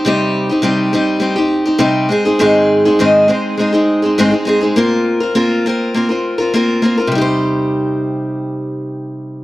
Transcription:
\new Staff \with { instrumentName = "Steel-string acoustic guitar" } { \time 4/4 \key c \minor \tempo 4 = 102 <c g c' ees' g'>8. <c' ees' g'>16 <c g c' ees' g'>8 <g c' ees' g'>8 <g c' ees' g'>16 <c' ees' g'>8 <c' ees' g'>16 <c g c' ees' g'>8 <aes c' ees' aes'>16 <aes c' ees' aes'>16 | <aes, ees aes c' ees' aes'>8. <aes c' ees' aes'>16 <aes, ees aes c' ees' aes'>8 <aes c' ees' aes'>8 <aes c' ees' aes'>16 <aes c' ees' aes'>8 <aes c' ees' aes'>16 <aes, ees aes c' ees' aes'>16 <aes c' ees' aes'>16 <aes c' ees' aes'>16 <aes c' ees' aes'>16 | <bes c' f' bes'>8. <c' f' bes'>16 <bes c' f' bes'>8 <bes c' f' bes'>8 <bes c' f' bes'>16 <c' f' bes'>8 <c' f' bes'>16 <bes c' f' bes'>8 <bes c' f' bes'>16 <c' f' bes'>16 | <c g ees' g' c''>1 | }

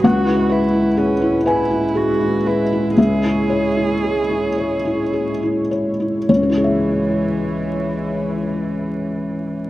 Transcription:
<<
  \new Staff \with { instrumentName = "Analog synth pad" } { \time 6/8 \key cis \minor \tempo 4. = 36 << { b'2. | cis''2. | cis''2. | } \\ { <gis e'>2.~ | <gis e'>2. | <gis e'>2. | } >> }
  \new Staff \with { instrumentName = "Cello" } { \time 6/8 \key cis \minor fis'8 e'8 cis'8 e'8 fis'8 e'8 | gis'2~ gis'16 r8. | e2. | }
  \new Staff \with { instrumentName = "Felt piano" } { \time 6/8 \key cis \minor << { fis''4. gis''4. | e''2~ e''8 r8 | <cis, cis cis' e' gis' cis'' e''>2. | } \\ { cis,16 e'16 b'16 e'16 gis'16 e'16 b'16 e'16 gis'16 e'16 b'16 e'16 | cis,16 e'16 cis''16 e'16 gis'16 e'16 cis''16 e'16 gis'16 e'16 cis''16 e'16 | r2. | } >> }
>>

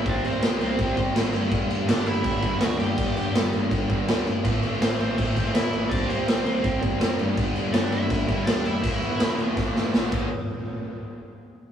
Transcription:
<<
  \new Staff \with { instrumentName = "Lead electric guitar" } { \time 4/4 \key g \major \tempo 4 = 164 <d' d''>8 <c' c''>2 r4. | r4 <d' d''>8 <e' e''>4. <fis' fis''>8 <g' g''>8~ | <g' g''>4. r2 r8 | r4 <c' c''>8 <c' c''>4. <e' e''>4 |
<d' d''>8 <c' c''>2 r4. | r4 <d' d''>8 <e' e''>4. <d' d''>8 <e' e''>8~ | <e' e''>4. r2 r8 | r1 | }
  \new Staff \with { instrumentName = "Distorted electric guitar" } { \clef bass \time 4/4 \key g \major <c g c'>4. <c g c'>4. <c g c'>8 <g, d g>8~ | <g, d g>4 <g, d g>4. <g, d g>4 <g, d g>8~ | <g, d g>4 <g, d g>4. <g, d g>4 r8 | <a, e a>4. <a, e a>4. <a, e a>4 |
<c g c'>4. <c g c'>4. <c g c'>8 <g, d g>8~ | <g, d g>4 <g, d g>4. <g, d g>4 r8 | <e, b, e>4. <e, b, e>4. <e, b, e>8 <e, b, e>8 | r1 | }
  \new Staff \with { instrumentName = "Distorted electric guitar" } { \clef bass \time 4/4 \key g \major <c g c'>4. <c g c'>4. <c g c'>8 <g, d g>8~ | <g, d g>4 <g, d g>4. <g, d g>4 <g, d g>8~ | <g, d g>4 <g, d g>4. <g, d g>4 r8 | <a, e a>4. <a, e a>4. <a, e a>4 |
<c g c'>4. <c g c'>4. <c g c'>8 <g, d g>8~ | <g, d g>4 <g, d g>4. <g, d g>4 r8 | <e, b, e>4. <e, b, e>4. <e, b, e>8 <e, b, e>8 | r1 | }
  \new Staff \with { instrumentName = "Overdriven electric guitar" } { \clef bass \time 4/4 \key g \major <c g c'>8 <c g c'>8 <c g c'>8 <c g c'>8 <c g c'>8 <c g c'>8 <c g c'>8 <g, d g>8 | <g, d g>8 <g, d g>8 <g, d g>8 <g, d g>8 <g, d g>8 <g, d g>8 <g, d g>8 <g, d g>8 | <g, d g>8 <g, d g>8 <g, d g>8 <g, d g>8 <g, d g>8 <g, d g>8 <g, d g>8 <g, d g>8 | <a, e a>8 <a, e a>8 <a, e a>8 <a, e a>8 <a, e a>8 <a, e a>8 <a, e a>8 <a, e a>8 |
<c g c'>8 <c g c'>8 <c g c'>8 <c g c'>8 <c g c'>8 <c g c'>8 <c g c'>8 <g, d g>8 | <g, d g>8 <g, d g>8 <g, d g>8 <g, d g>8 <g, d g>8 <g, d g>8 <g, d g>8 <g, d g>8 | <e, b, e>8 <e, b, e>8 <e, b, e>8 <e, b, e>8 <e, b, e>8 <e, b, e>8 <e, b, e>8 <e, b, e>8 | r1 | }
  \new Staff \with { instrumentName = "Picked electric bass" } { \clef bass \time 4/4 \key g \major c,8 c,8 c,8 c,8 c,4 a,,8 g,,8 | g,,8 g,,8 g,,8 g,,8 g,,4 d,8 g,,8 | g,,8 g,,8 g,,8 g,,8 g,,4 d,8 g,,8 | a,,8 a,,8 a,,8 a,,8 a,,4 e,8 a,,8 |
c,8 c,8 c,8 c,8 c,4 fis,,8 g,,8 | g,,8 g,,8 g,,8 g,,8 g,,4 d,8 fis,,8 | e,,8 e,,8 e,,8 e,,8 e,,4 b,,8 e,,8 | r1 | }
  \new DrumStaff \with { instrumentName = "Drums" } \drummode { \time 4/4 <cymc bd>8 cymc8 <cymc sn>8 cymc8 <cymc bd>8 <cymc bd>8 <cymc sn>8 cymc8 | <cymc bd>8 cymc8 <cymc sn>8 cymc8 <cymc bd>8 <cymc bd>8 <cymc sn>8 cymc8 | <cymc bd>8 cymc8 <cymc sn>8 cymc8 <cymc bd>8 <cymc bd>8 <cymc sn>8 cymc8 | <cymc bd>8 cymc8 <cymc sn>8 cymc8 <cymc bd>8 <cymc bd>8 <cymc sn>8 cymc8 |
<cymc bd>8 cymc8 <cymc sn>8 cymc8 <cymc bd>8 <cymc bd>8 <cymc sn>8 cymc8 | <cymc bd>8 cymc8 <cymc sn>8 cymc8 <cymc bd>8 <cymc bd>8 <cymc sn>8 cymc8 | <cymc bd>8 cymc8 <cymc sn>8 cymc8 <bd sn>8 sn8 sn8 <cymc bd>8 | r4 r4 r4 r4 | }
>>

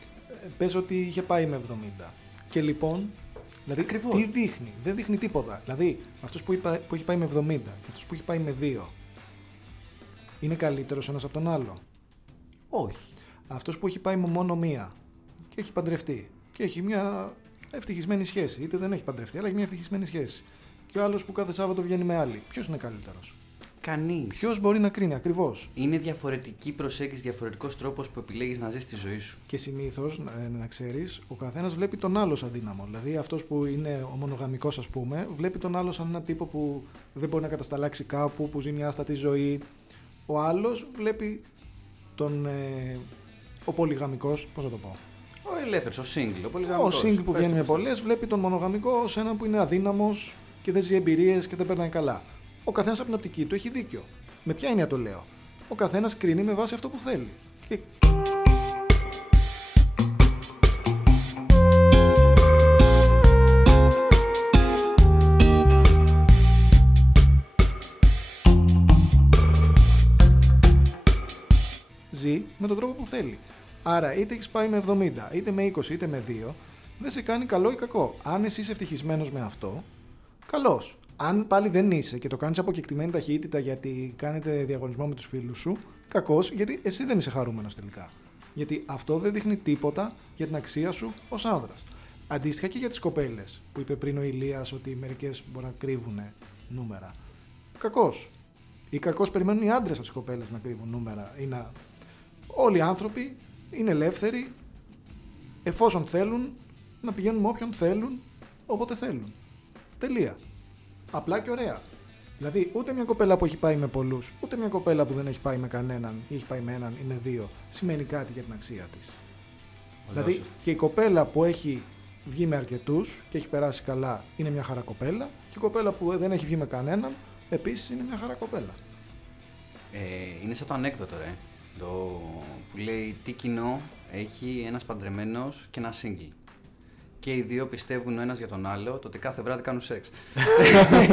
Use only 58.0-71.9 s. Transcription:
<<
  \new Staff \with { instrumentName = "Flugelhorn" } { \time 4/4 \key f \minor \tempo 4 = 69 g'4 r2. | c''4 c''4 bes'8 c''8 bes'8 aes'8 | g'2 r2 | r1 | }
  \new Staff \with { instrumentName = "Clean electric guitar" } { \time 4/4 \key f \minor r1 | r8 <c' f' aes'>8 r8 <c' f' aes'>8 r8 <c' f' aes'>8 r8 <c' f' aes'>8 | r8 <bes ees' g'>8 r2. | r1 | }
  \new Staff \with { instrumentName = "Clean electric guitar" } { \clef bass \time 4/4 \key f \minor ees16 r16 c16 r4. bes,16 c16 r8 bes,16 c16 r16 | r1 | r1 | f16 r16 ees16 r4 r16 f16 r16 f16 r4 r16 | }
  \new Staff \with { instrumentName = "Fingered electric bass" } { \clef bass \time 4/4 \key f \minor r1 | f,8. des,16 ees,8 bes,,8 c,8 des,16 r4 r16 | ees,8. des,16 ees,8 bes,,8 c,8 des,16 r4 r16 | f,8. des,16 ees,8 bes,,8 c,8 des,16 r4 r16 | }
  \new DrumStaff \with { instrumentName = "Drums" } \drummode { \time 4/4 <hh bd>16 hh16 <hho bd>16 hh16 <hh bd ss>16 hh16 <hho bd>8 <hh bd>16 hh16 <hh bd ss>16 hh16 <hh bd ss>16 hh16 <hho bd>16 hh16 | <hh bd>16 hh16 <hh bd>16 hh16 <hh bd ss>16 hh16 <hho bd>16 hh16 <hh bd>16 hh16 <hh bd ss>16 hh16 <hh bd ss>16 hh16 <hho bd>16 hh16 | <hh bd>16 hh16 <hh bd>8 <hh bd ss>16 hh16 <hho bd>8 <hh bd>16 hh16 <hh bd ss>8 <hh bd ss>16 hh16 <hho bd>8 | <hh bd>16 hh16 <hho bd>16 hh16 <hh bd ss>16 hh16 <hho bd>16 hh16 <hh bd>16 hh16 <hh bd ss>16 hh16 <hh bd ss>16 hh16 <hho bd>16 hh16 | }
>>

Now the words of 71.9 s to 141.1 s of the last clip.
ζει με τον τρόπο που θέλει. Άρα, είτε έχεις πάει με 70, είτε με 20, είτε με 2, δεν σε κάνει καλό ή κακό. Αν εσύ είσαι ευτυχισμένος με αυτό, καλώ. Αν πάλι δεν είσαι και το κάνεις από κεκτημένη ταχύτητα γιατί κάνετε διαγωνισμό με τους φίλους σου, κακός γιατί εσύ δεν είσαι χαρούμενος τελικά. Γιατί αυτό δεν δείχνει τίποτα για την αξία σου ως άνδρας. Αντίστοιχα και για τις κοπέλες που είπε πριν ο Ηλίας ότι μερικές μπορεί να κρύβουν νούμερα. Κακός. Ή κακώ περιμένουν οι άντρες από τις κοπέλες να κρύβουν νούμερα. Ή να... Όλοι οι άνθρωποι είναι ελεύθεροι εφόσον θέλουν να πηγαίνουν με όποιον θέλουν όποτε θέλουν. Τελεία. Απλά και ωραία. Δηλαδή, ούτε μια κοπέλα που έχει πάει με πολλούς, ούτε μια κοπέλα που δεν έχει πάει με κανέναν ή έχει πάει με έναν ή με δύο, σημαίνει κάτι για την αξία της. Δηλαδή, Ολόσωστο. και η κοπέλα που έχει βγει με αρκετούς και έχει περάσει καλά είναι μια χαρά κοπέλα, και η κοπέλα που δεν έχει βγει με κανέναν επίσης είναι μια χαρά κοπέλα. Ε, είναι σαν το ανέκδοτο, ρε. Το που λέει τι κοινό έχει ένας παντρεμένος και ένα single. Και οι δύο πιστεύουν ο ένας για τον άλλο το ότι κάθε βράδυ κάνουν σεξ.